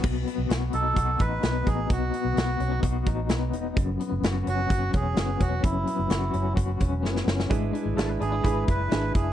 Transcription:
<<
  \new Staff \with { instrumentName = "Melodica" } { \time 4/4 \key fis \dorian \tempo 4 = 128 r4. a'4 b'4 gis'8 | fis'2 r2 | r4. fis'4 gis'4 fis'8 | e'2 r2 |
r4. gis'4 b'4 gis'8 | }
  \new Staff \with { instrumentName = "Clean electric guitar" } { \time 4/4 \key fis \dorian r1 | r1 | r1 | r1 |
<gis d' e' b'>8 <d' e' b'>8 <gis d' e' b'>8 <d' e' b'>8 <gis d' e' b'>8 <d' e' b'>8 <gis d' e' b'>8 <d' e' b'>8 | }
  \new Staff \with { instrumentName = "Upright piano" } { \time 4/4 \key fis \dorian r1 | r1 | r1 | r1 |
<d' e' gis'>8. r16 <d' e' gis'>8. r16 <d' e' gis'>8. r16 <d' e' gis'>8. r16 | }
  \new Staff \with { instrumentName = "Clean electric guitar" } { \time 4/4 \key fis \dorian b,8 b8 fis'8 dis'8 fis'8 dis'8 b8 dis'8 | b,8 b8 fis'8 cis'16 dis'16 fis'8 dis'8 b8 dis'8 | fis,8 b8 fis'8 cis'8 fis'8 cis'8 b8 cis'8 | fis,8 b8 fis'8 cis'8 fis'8 cis'8 b8 cis'8 |
gis8 d'8 a'16 b'16 d'16 e'16 b'8 e'8 d'8 e'8 | }
  \new Staff \with { instrumentName = "Fingered electric bass" } { \clef bass \time 4/4 \key fis \dorian b,,8 r16 b,,16 b,,8 b,,8 b,,8 a,,8 b,,8 a,,8 | b,,8 r16 b,,16 b,,8 b,,8 b,,8 a,,8 b,,8 e,,8 | fis,,8 r16 fis,,16 fis,,8 fis,,8 fis,,8 e,,8 fis,,8 e,,8 | fis,,8 r16 fis,,16 fis,,8 fis,,8 fis,,8 e,,8 fis,,8 fis,,8 |
gis,,8 r16 gis,,16 gis,,8 gis,,8 gis,,8 fis,,8 gis,,8 fis,,8 | }
  \new DrumStaff \with { instrumentName = "Drums" } \drummode { \time 4/4 <cymc bd>8 hh8 <hh sn>8 hh8 <hh bd>8 <hh bd>8 <hh sn>8 <hh bd>8 | <hh bd>8 hh8 <hh sn>8 hh8 <hh bd>8 <hh bd>8 <hh sn>8 hh8 | <hh bd>8 hh8 <hh sn>8 hh8 <hh bd>8 <hh bd>8 <hh sn>8 <hh bd>8 | <hh bd>8 hh8 <hh sn>8 hh8 <hh bd>8 <hh bd>8 sn16 sn16 sn16 sn16 |
<hh bd>8 hh8 <hh sn>8 hh8 <hh bd>8 <hh bd>8 <hh sn>8 <hh bd>8 | }
>>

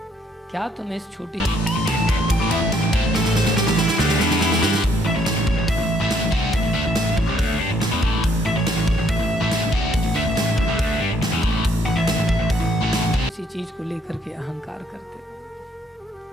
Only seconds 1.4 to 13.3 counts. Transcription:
<<
  \new Staff \with { instrumentName = "Lead electric guitar" } { \time 4/4 \key e \dorian \tempo 4 = 141 r8 c'''8 a''8 c'''8 g''8 e''8 g''8 c''8 | a'8 c''8 g'8 e'8 g'8 d'8 e'4 | r8 e''16 cis''8. cis''8 e''8. e''8. fis''8 | e''8 e''4 cis''4 r4. |
r8 e''16 cis''8. cis''8 e''8. e''8. fis''8 | fis''8 e''4 e''4 r4. | r8 fis''16 e''8. e''8 fis''8. fis''8. r8 | }
  \new Staff \with { instrumentName = "Distorted electric guitar" } { \clef bass \time 4/4 \key e \dorian <a, e>16 <a, e>8 <a, e>16 <c g>16 <a, e>16 <e b>16 <a, e>16 <a, e>16 <a, e>16 <e b>16 <a, e>16 <a, e>16 <a, e>16 <a e'>16 <a, e>16 | <a, e>16 <a, e>8 <a, e>8 <a, e>8 r16 <d a d'>8 <e b e'>4 <g d' g'>8 | <a, e>8 <a, e>16 <a, e>16 <a, e>16 <a, e>8 <a, e>16 <a, e>16 <a, e>8 <a, e a>8 <a, e>16 <c g c'>8 | <a, e>16 <a, e>16 <d a>16 <a, e>16 <a, e>8 <a, e>16 <c g>16 <d a d'>8 <g d'>16 <a, e>16 <a, e>16 <e b>16 <a, e a>8 |
<a, e>8 <a, e>16 <a, e>16 <a, e>16 <a, e>8 <a, e>16 <a, e>16 <a, e>8 <a, e a>8 <a, e>16 <c g c'>8 | <a, e>16 <a, e>16 <d a>16 <a, e>16 <a, e>8 <a, e>16 <c g>16 <d a d'>8 <g d'>16 <a, e>16 <a, e>16 <e b>16 <a, e a>8 | <a, e>8 <a, e>16 <a, e>16 <a, e>16 <a, e>8 <a, e>16 <a, e>16 <a, e>8 <a, e a>8 <a, e>16 <c g c'>8 | }
  \new Staff \with { instrumentName = "Overdriven electric guitar" } { \clef bass \time 4/4 \key e \dorian <a, e>16 <a, e>8 <a, e>16 <c g>16 <a, e>16 <e b>16 <a, e>16 <a, e>16 <a, e>16 <e b>16 <a, e>16 <a, e>16 <a, e>16 <a e'>16 <a, e>16 | <a, e>16 <a, e>8 <a, e>8 <a, e>8 r16 <d a d'>8 <e b e'>4 <g d' g'>8 | <a, e>8 <a, e>16 <a, e>16 <a, e>16 <a, e>8 <a, e>16 <a, e>16 <a, e>8 <a, e a>8 <a, e>16 <c g c'>8 | <a, e>16 <a, e>16 <d a>16 <a, e>16 <a, e>8 <a, e>16 <c g>16 <d a d'>8 <g d'>16 <a, e>16 <a, e>16 <e b>16 <a, e a>8 |
<a, e>8 <a, e>16 <a, e>16 <a, e>16 <a, e>8 <a, e>16 <a, e>16 <a, e>8 <a, e a>8 <a, e>16 <c g c'>8 | <a, e>16 <a, e>16 <d a>16 <a, e>16 <a, e>8 <a, e>16 <c g>16 <d a d'>8 <g d'>16 <a, e>16 <a, e>16 <e b>16 <a, e a>8 | <a, e>8 <a, e>16 <a, e>16 <a, e>16 <a, e>8 <a, e>16 <a, e>16 <a, e>8 <a, e a>8 <a, e>16 <c g c'>8 | }
  \new Staff \with { instrumentName = "Picked electric bass" } { \clef bass \time 4/4 \key e \dorian a,,16 a,,8 a,,16 c,16 a,,16 e,16 a,,16 a,,16 a,,16 e,16 a,,16 a,,16 a,,16 a,16 a,,16 | a,,16 a,,8 a,,8 a,,8 r16 d,8 e,4 g,8 | a,,8 a,,16 a,,16 a,,16 a,,8 a,,16 a,,16 a,,8 a,,8 a,,16 c,8 | a,,16 a,,16 d,16 a,,16 a,,8 a,,16 c,16 d,8 g,16 a,,16 a,,16 e,16 a,,8 |
a,,8 a,,16 a,,16 a,,16 a,,8 a,,16 a,,16 a,,8 a,,8 a,,16 c,8 | a,,16 a,,16 d,16 a,,16 a,,8 a,,16 c,16 d,8 g,16 a,,16 a,,16 e,16 a,,8 | a,,8 a,,16 a,,16 a,,16 a,,8 a,,16 a,,16 a,,8 a,,8 a,,16 c,8 | }
  \new DrumStaff \with { instrumentName = "Drums" } \drummode { \time 4/4 <bd cymr>8 cymr8 <cymr sn>8 <bd cymr>8 <bd cymr>8 cymr8 <cymr sn>8 <bd cymr>8 | sn16 sn16 sn16 sn16 sn16 sn16 sn16 sn16 sn16 sn16 sn16 sn16 sn16 sn16 sn16 sn16 | <hho bd>4 <hho sn>8 bd8 <hho bd>4 <hho sn>8 bd8 | <hho bd>4 <hho sn>8 bd8 <hho bd>4 <hho sn>8 bd8 |
<hho bd>4 <hho sn>8 bd8 <hho bd>4 <hho sn>8 bd8 | <hho bd>4 <hho sn>8 bd8 <hho bd>4 <hho sn>8 bd8 | <hho bd>4 <hho sn>8 bd8 <hho bd>4 <hho sn>8 bd8 | }
>>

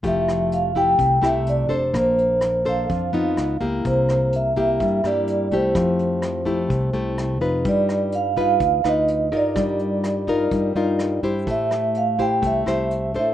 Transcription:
<<
  \new Staff \with { instrumentName = "Vibraphone" } { \time 4/4 \key f \major \tempo 4 = 126 e''4 f''8 g''4 e''8 d''8 c''8 | c''4. f''2 r8 | c''4 e''8 e''4 d''4 c''8~ | c''2.~ c''8 r8 |
d''4 f''8 f''4 ees''4 d''8~ | d''2.~ d''8 r8 | e''4 f''8 g''8 e''4. e''8 | }
  \new Staff \with { instrumentName = "Nylon-string guitar" } { \time 4/4 \key f \major << { <a e' g'>4. <a e' g'>4 <a e' g'>4 <d' a' c''>8~ | <d' a' c''>4. <d' a' c''>4 <b ees' f'>4 <bes e' g'>8~ | <bes e' g'>4. <bes e' g'>4 <bes e' g'>4 <a e' g'>8~ | <a e' g'>4. <a e' g'>4 <a e' g'>4 <ees' f' b'>8~ |
<ees' f' b'>4. <ees' f' b'>4 <ees' f' b'>4 <ees' f' bes'>8~ | <ees' f' bes'>4. <ees' f' bes'>4 <ees' f' bes'>4 <e' g' c''>8~ | <e' g' c''>4. <e' g' c''>4 <e' g' c''>4 <d' a' c''>8 | } \\ { f2 c2 | bes2 f4 r4 | c2 g2 | f2 c2 |
g2 r2 | g2 g2 | a2 a2 | } >> }
  \new Staff \with { instrumentName = "Fingered electric bass" } { \clef bass \time 4/4 \key f \major f,,2 c,8 c,4 f,,8 | bes,,2 f,8 f,8 des,8 des,8 | c,2 g,8 g,4 c,8 | f,2 c,8 c,4 f,8 |
g,2 d,8 d,4 g,8 | g,2 g,8 g,4 g,8 | a,2 c,8 c,4 a,8 | }
  \new DrumStaff \with { instrumentName = "Drums" } \drummode { \time 4/4 <hh bd>8 <hh ss>8 hh8 <hh bd>8 <hh bd>8 <hh ss>8 hh8 <hh bd>8 | <hh bd ss>8 hh8 <hh ss>8 <hh bd>8 <hh bd>8 hh8 <hh ss>8 <hh bd>8 | <hh bd>8 <hh ss>8 hh8 <hh bd>8 <hh bd>8 <hh ss>8 hh8 <hh bd>8 | <hh bd ss>8 hh8 <hh ss>8 <hh bd>8 <hh bd>8 hh8 <hh ss>8 <hh bd>8 |
<hh bd>8 <hh ss>8 hh8 <hh bd>8 <hh bd>8 <hh ss>8 hh8 <hh bd>8 | <hh bd ss>8 hh8 <hh ss>8 <hh bd>8 <hh bd>8 hh8 <hh ss>8 <hh bd>8 | <hh bd>8 <hh ss>8 hh8 <hh bd>8 <hh bd>8 <hh ss>8 hh8 <hh bd>8 | }
>>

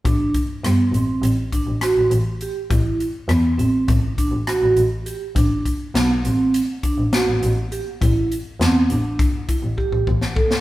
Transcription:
<<
  \new Staff \with { instrumentName = "Vibraphone" } { \time 9/8 \key a \dorian \tempo 4. = 68 d'4 b8 c'4 d'8 fis'4 g'8 | e'4 b8 c'4 d'8 fis'4 g'8 | d'4 b8 c'4 d'8 fis'4 g'8 | e'4 c'8 d'4 e'8 g'4 a'8 | }
  \new Staff \with { instrumentName = "Double bass" } { \clef bass \time 9/8 \key a \dorian a,,8 r8 g,8 a,,16 r16 a,,8. a,,16 r16 a,,16 a,,8 r8 | a,,8 r8 e,8 a,,16 r16 a,,8. a,,16 r16 a,,16 a,,8 r8 | a,,8 r8 b,,8 a,,8 r8. a,,16 r16 a,,16 a,,8 r8 | a,,8 r8 e,8 a,,8 r8. a,,16 r16 a,,16 a,,8 r8 | }
  \new DrumStaff \with { instrumentName = "Drums" } \drummode { \time 9/8 <hh bd>8 <hh bd>8 <hh ss>8 hh8 hh8 <hh bd>8 <hh ss>8 hh8 hh8 | <hh bd>8 hh8 <hh ss>8 hh8 <hh bd>8 <hh bd>8 <hh ss>8 hh8 hh8 | <hh bd>8 <hh bd>8 <hh sn>8 hh8 hh8 <hh bd>8 <hh sn>8 hh8 hh8 | <hh bd>8 hh8 <hh sn>8 hh8 <hh bd>8 <hh bd>8 bd16 bd16 bd16 sn16 bd16 sn16 | }
>>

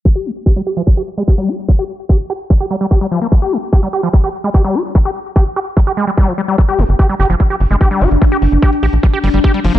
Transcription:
<<
  \new Staff \with { instrumentName = "Ambient pad" } { \time 4/4 \key g \phrygian \tempo 4 = 147 r1 | r1 | r1 | r1 |
d'1~ | d'1 | }
  \new Staff \with { instrumentName = "Acid bass" } { \clef bass \time 4/4 \key g \phrygian g16 g'16 g16 r16 g'16 g16 g'16 f16 g16 g'16 r16 aes16 g'16 g16 g'16 r16 | g16 g'16 r8 g'16 r16 g'16 r16 g16 g'16 g16 g16 g'16 g16 f16 bes16 | g16 g'16 g16 r16 g'16 g16 g'16 f16 g16 g'16 r16 aes16 g'16 g16 g'16 r16 | g16 g'16 r8 g'16 r16 g'16 r16 g16 g'16 aes16 g16 g16 f16 g16 g16 |
g16 g'16 g16 r16 g'16 g16 g'16 f16 g16 g'16 r16 aes16 g'16 g16 g'16 r16 | g16 g'16 r8 g'16 r16 g'16 r16 g16 g'16 g16 g16 g'16 g16 f16 bes16 | }
  \new Staff \with { instrumentName = "Analog synth bass" } { \clef bass \time 4/4 \key g \phrygian r1 | r1 | r1 | r1 |
r8 g,,16 g,,16 r8 g,,16 g,,16 r8 g,,16 g,,16 r8 g,,16 g,,16 | r8 g,,16 g,,16 r8 bes,,16 bes,,16 r8 g,,16 g,,16 r8 g,,16 g,,16 | }
  \new DrumStaff \with { instrumentName = "Drums" } \drummode { \time 4/4 bd4 bd4 bd4 bd4 | bd4 bd4 bd4 bd4 | bd4 bd4 bd4 bd4 | bd4 bd4 bd4 bd4 |
<hh bd>16 hh16 hho16 hh16 <hh bd>16 hh16 hho16 hh16 <hh bd>16 hh16 hho16 hh16 <hh bd>16 hh16 hho16 hh16 | <hh bd>16 hh16 hho16 hh16 <hh bd>16 hh16 hho16 hh16 <hh bd>16 hh16 hho16 hh16 <hh bd>16 hh16 hho16 hh16 | }
>>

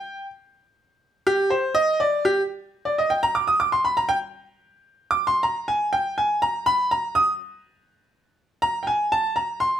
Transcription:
\new Staff \with { instrumentName = "Grand piano" } { \time 4/4 \key bes \mixolydian \tempo 4 = 122 g''8 r2 g'8 c''8 ees''8 | d''8 g'8 r8. d''16 ees''16 g''16 bes''16 d'''16 ees'''16 d'''16 c'''16 b''16 | bes''16 g''16 r4. \tuplet 3/2 { r8 d'''8 c'''8 } bes''8 aes''8 | g''8 aes''8 bes''8 b''8 bes''8 ees'''8 r4 |
r4. bes''8 <g'' aes''>8 a''8 bes''8 c'''8 | }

